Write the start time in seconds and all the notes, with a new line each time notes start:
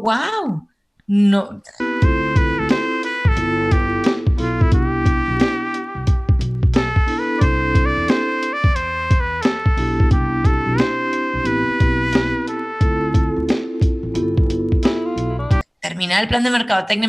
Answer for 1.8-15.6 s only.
Already playing: B3 C4 E4 G4 B4
2.00 D2 C4 E4 F4 A4, kick, closed hi-hat
2.05 C5
2.36 B4, kick, closed hi-hat
2.59 D2 A4
2.69 C5, snare, closed hi-hat
3.03 B4, closed hi-hat
3.25 A1 A4, kick
3.36 G1 B3 E4 F4 A4, closed hi-hat
3.71 G4, kick, closed hi-hat
4.04 snare, closed hi-hat
4.27 kick
4.37 B1 B3 E4 F4 A4, open hi-hat
4.61 E4, kick
4.72 C2 B3 D4 E4 G4, kick, closed hi-hat
5.06 kick, closed hi-hat
5.28 B1
5.40 snare, closed hi-hat
5.74 closed hi-hat
5.95 C2
6.07 kick, closed hi-hat
6.29 muted upright bass stroke, kick
6.39 B1, closed hi-hat
6.63 kick
6.74 A4, snare, closed hi-hat
6.96 kick
7.06 B3 D4 E4 A4, open hi-hat
7.19 B4
7.38 C2 C4 D4 E4 C5 D5, kick, closed hi-hat
7.75 kick, closed hi-hat
7.86 D5
7.96 E2
8.08 C5, snare, closed hi-hat
8.43 closed hi-hat
8.53 D5
8.64 E2, kick
8.76 C5, closed hi-hat
9.11 kick, closed hi-hat
9.21 B4
9.42 A4, snare, closed hi-hat
9.66 kick
9.76 B1 B3 D4 E4 G4, open hi-hat
10.00 kick
10.10 C2 B3 D4 E4 G4, kick, closed hi-hat
10.44 C4 D4 E4 G4 A4, kick, closed hi-hat
10.66 B1
10.78 C5, snare, closed hi-hat
11.13 closed hi-hat
11.34 C2
11.44 A1 B3 C4 E4 G4 B4, closed hi-hat
11.68 muted upright bass stroke
11.80 B1, kick, closed hi-hat
12.13 snare, closed hi-hat
12.47 A4, closed hi-hat
12.81 D2 C4 E4 F4 A4, kick, closed hi-hat
13.13 C4 E4 F4 A4, kick, closed hi-hat
13.36 D2
13.49 snare, closed hi-hat
13.81 kick, closed hi-hat
14.03 A1
14.14 G1 B3 E4 F4 G4, closed hi-hat
14.23 A4
14.38 kick
14.50 closed hi-hat
14.72 kick
14.83 E4, snare, closed hi-hat
15.05 F4
15.16 B1, closed hi-hat
15.39 D4
15.50 C2 B3 D4 E4 G4, kick, closed hi-hat